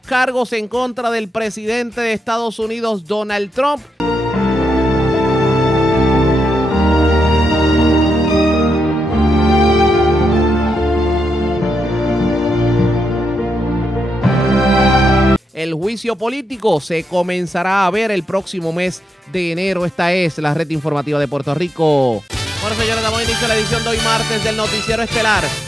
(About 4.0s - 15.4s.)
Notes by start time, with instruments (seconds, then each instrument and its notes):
Already playing: grand piano A#1 F2 D4 F4 A#4, double bass section A#1, cello section A#2, viola section D3 A#3, french horn section F3 D4, violin section D4 F4 A#5, clarinet A#4, flute A#5
4.07 grand piano A#4
4.32 grand piano C2, double bass section C2, cello section C3, french horn section G3 E4, viola section G3, violin section E4 A5, clarinet A4, flute A5
4.54 viola section E3, violin section C4 G4
4.61 grand piano E4
4.75 viola section G3, violin section E4
4.88 grand piano G2
4.94 viola section E3, violin section C4 G4
5.12 double bass section C2, cello section C3, viola section G3, violin section E4, grand piano E4
5.31 viola section E3, violin section C4 G4
5.40 grand piano G2
5.51 viola section G3, violin section E4
5.66 grand piano E4
5.71 viola section E3, violin section C4 G4
5.91 double bass section C2, cello section C3, viola section G3, violin section E4, grand piano G4
6.10 viola section E3, violin section C4 G4
6.18 grand piano C4
6.30 viola section G3, violin section E4
6.44 grand piano G4
6.52 viola section E3, violin section C4 G4
6.70 grand piano D#2, double bass section D#2, cello section D#2, viola section G3, french horn section D#4, violin section D#4 G4 A#5, clarinet A#4, flute A#5
6.90 viola section D#3 A#3, violin section A#3 A#4
6.98 grand piano D#4
7.11 viola section G3, violin section D#4 G4
7.25 grand piano A#2
7.30 viola section D#3 A#3, violin section A#3 A#4
7.49 cello section D#2, double bass section D#2, viola section G3, violin section D#4 G4, grand piano D#4
7.71 viola section D#3 A#3, violin section A#3 A#4
7.78 grand piano A#2
7.90 viola section G3, violin section D#4 G4
8.05 grand piano D#4
8.09 viola section D#3 A#3, violin section A#3 A#4
8.29 cello section D#2, double bass section D#2, viola section G3, violin section D#4 G4 D#6, grand piano G4, clarinet D#5, flute D#6
8.50 viola section D#3 A#3, violin section A#3 A#4
8.59 grand piano A#3
8.68 viola section G3, violin section D#4 G4
8.85 grand piano G4
8.90 viola section D#3 A#3, violin section A#3 A#4
9.09 cello section D2, grand piano D2, double bass section D2, viola section D3 A3, french horn section A3 F4, violin section F4 G5, clarinet G4, flute G5
9.30 viola section F3, violin section D4 A4
9.38 grand piano F4
9.50 viola section D3 A3, violin section F4
9.66 grand piano A2, violin section D4 A4
9.73 viola section F3
9.91 cello section D2, double bass section D2, viola section D3 A3, violin section F4, grand piano F4
10.12 viola section F3, violin section D4 A4
10.21 grand piano A2
10.32 viola section D3 A3, violin section F4 A5, clarinet A4, flute A5
10.48 grand piano F4
10.53 viola section F3, violin section D4 A4
10.74 cello section D2, double bass section D2, viola section D3 A3, french horn section A3 F4, violin section F4 F5, clarinet F4, grand piano A4, flute F5
10.96 viola section F3, violin section D4 A4
11.05 grand piano D4
11.17 viola section D3 A3, violin section F4
11.33 grand piano A4
11.38 viola section F3, violin section D4 A4
11.61 grand piano A#1, double bass section A#1, cello section A#2, viola section D3 A#3, french horn section A#3 F4, clarinet D4, violin section F4 D5, flute D5
11.83 viola section F3 D4, violin section D4 A#4
11.91 grand piano F4
12.06 viola section D3 A#3, violin section F4
12.20 grand piano F2
12.28 viola section F3 D4, violin section D4 A#4
12.50 double bass section A#1, cello section A#2, viola section D3 A#3, grand piano F4, violin section F4
12.72 viola section F3 D4, violin section D4 A#4
12.79 grand piano F2
12.95 viola section D3 A#3, violin section F4
13.10 grand piano F4
13.17 viola section F3 D4, violin section D4 A#4
13.37 double bass section A#1, cello section A#2, viola section D3 A#3, violin section F4, grand piano A#4
13.60 viola section F3 D4, violin section D4 A#4
13.67 grand piano D4
13.81 viola section D3 A#3, violin section F4
13.96 grand piano A#4
14.04 viola section F3 D4, violin section D4 A#4
14.23 grand piano C2, double bass section C2, timpani C3, french horn section G3 E4, cello section G3, violin section G3 G4 G5, clarinet G4, viola section C5, oboe G5, flute E6
14.46 violin section C4
14.51 grand piano E4
14.66 violin section E4
14.79 grand piano G2
14.86 violin section C4
15.07 violin section G3, grand piano E4, viola section E5
15.28 violin section C4